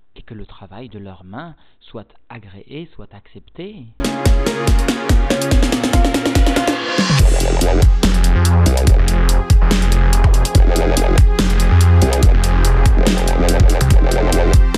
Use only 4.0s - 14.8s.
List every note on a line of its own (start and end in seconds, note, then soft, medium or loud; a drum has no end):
4.00 5.50 C#3 medium
4.00 4.39 C#4 medium
4.00 6.74 C#4 medium
4.00 6.74 F4 medium
4.00 5.50 G#4 medium
4.00 4.39 C#5 medium
4.00 riser medium
4.04 snare medium
4.04 closed hi-hat medium
4.26 kick medium
4.26 snare medium
4.26 closed hi-hat medium
4.46 5.23 A#3 medium
4.46 5.23 A#4 medium
4.46 snare medium
4.46 closed hi-hat medium
4.67 kick medium
4.67 snare medium
4.67 closed hi-hat medium
4.79 closed hi-hat soft
4.88 snare medium
4.88 closed hi-hat medium
5.09 kick medium
5.09 snare medium
5.09 closed hi-hat medium
5.30 5.85 C#4 medium
5.30 5.86 C#5 medium
5.30 snare medium
5.42 closed hi-hat medium
5.51 6.76 A#2 medium
5.51 6.76 A#3 medium
5.51 kick loud
5.51 snare medium
5.51 closed hi-hat medium
5.63 snare medium
5.72 snare medium
5.72 closed hi-hat soft
5.84 snare medium
5.93 6.48 F4 medium
5.93 6.48 F5 medium
5.93 kick medium
5.93 snare medium
5.93 closed hi-hat medium
6.05 snare medium
6.14 snare loud
6.14 closed hi-hat medium
6.26 snare medium
6.35 kick loud
6.35 snare loud
6.35 closed hi-hat medium
6.35 reverse cymbal medium
6.46 snare medium
6.46 closed hi-hat soft
6.56 6.77 F4 medium
6.56 6.77 F5 loud
6.56 snare loud
6.56 closed hi-hat medium
6.67 snare medium
6.98 snare medium
7.09 mid tom medium
7.19 7.29 F1 loud
7.19 14.77 F3 medium
7.19 14.77 C4 medium
7.19 14.77 G4 medium
7.19 13.89 G#4 medium
7.19 kick loud
7.19 closed hi-hat medium
7.19 crash loud
7.30 7.60 F1 loud
7.40 closed hi-hat medium
7.61 7.81 F1 medium
7.61 closed hi-hat medium
7.82 kick loud
7.82 closed hi-hat medium
8.03 8.34 F1 loud
8.03 snare loud
8.03 closed hi-hat medium
8.14 closed hi-hat soft
8.24 closed hi-hat medium
8.35 8.65 F2 loud
8.45 closed hi-hat medium
8.66 8.85 C2 medium
8.66 open hi-hat loud
8.77 closed hi-hat medium
8.87 8.96 F1 medium
8.87 kick loud
8.87 closed hi-hat medium
8.98 9.38 F1 loud
9.08 closed hi-hat medium
9.29 closed hi-hat medium
9.50 kick loud
9.50 closed hi-hat medium
9.61 10.43 F1 loud
9.71 snare loud
9.71 closed hi-hat medium
9.82 closed hi-hat soft
9.92 closed hi-hat medium
10.13 closed hi-hat medium
10.24 kick loud
10.24 zap medium
10.34 open hi-hat loud
10.45 closed hi-hat medium
10.55 10.64 F1 medium
10.55 kick loud
10.55 closed hi-hat medium
10.66 10.95 F1 loud
10.76 closed hi-hat medium
10.97 11.16 F1 medium
10.97 closed hi-hat medium
11.18 kick loud
11.18 closed hi-hat medium
11.39 11.69 F1 loud
11.39 snare loud
11.39 closed hi-hat medium
11.50 closed hi-hat soft
11.60 closed hi-hat medium
11.71 12.00 F2 loud
11.81 closed hi-hat medium
12.02 12.21 C2 loud
12.02 open hi-hat medium
12.13 closed hi-hat medium
12.23 12.32 F1 loud
12.23 kick loud
12.23 closed hi-hat medium
12.34 12.74 F1 loud
12.44 closed hi-hat medium
12.65 closed hi-hat medium
12.76 12.95 F1 loud
12.86 kick loud
12.86 closed hi-hat medium
12.97 13.37 F1 loud
13.07 snare loud
13.07 closed hi-hat medium
13.18 closed hi-hat soft
13.28 closed hi-hat medium
13.39 13.58 F1 medium
13.49 closed hi-hat medium
13.60 13.79 F1 medium
13.60 kick loud
13.70 open hi-hat medium
13.81 13.89 C2 loud
13.81 closed hi-hat medium
13.90 14.00 F1 loud
13.90 14.77 C5 medium
13.90 kick loud
13.90 closed hi-hat medium
14.02 14.31 F1 loud
14.11 closed hi-hat soft
14.32 14.52 F1 medium
14.32 closed hi-hat medium
14.53 kick loud
14.53 closed hi-hat medium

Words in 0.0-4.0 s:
et que le travail de leurs mains soit agréé, soit accepté.